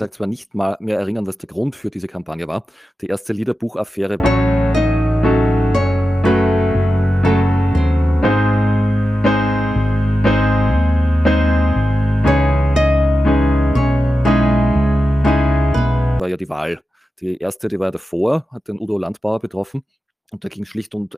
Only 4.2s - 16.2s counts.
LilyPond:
<<
  \new Staff \with { instrumentName = "Nylon-string guitar" } { \time 4/4 \key cis \minor \tempo 4 = 60 <cis' cis''>8 <dis' dis''>4 <cis' cis''>8 <a a'>4 <a a'>8 <bis bis'>8~ | <bis bis'>4. r2 r8 | <cis' cis''>8 <dis' dis''>4 <cis' cis''>8 <gis gis'>4 <gis gis'>8 <b b'>8 | }
  \new Staff \with { instrumentName = "Grand piano" } { \time 4/4 \key cis \minor <fis a cis' fis' a'>4 <fis a cis' fis' a'>4 <fis a cis' fis' b'>4 <cis fis a fis' a'>4 | <gis bis dis' gis' bis'>4 <gis bis dis' gis' bis'>4 <gis bis dis' gis' bis'>4 <gis bis dis' gis' bis'>4 | <e gis cis' dis' gis'>4 <e gis cis' dis' gis'>4 <gis cis' dis' e' gis'>4 <gis cis' dis' e' gis'>4 | }
  \new Staff \with { instrumentName = "Grand piano" } { \clef bass \time 4/4 \key cis \minor a,4. r2 r8 | gis,4. r2 r8 | cis4. r2 r8 | }
  \new Staff \with { instrumentName = "Fingered electric bass" } { \clef bass \time 4/4 \key cis \minor a,,4. fis,,4 fis,,4 dis,8 | gis,,4. gis,,4 dis,4 gis,,8 | cis,4. b,,4 cis,4 b,,8 | }
>>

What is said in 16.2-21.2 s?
war ja die Wahl. Die erste, die war davor, hat den Udo Landbauer betroffen. Und da ging es schlicht und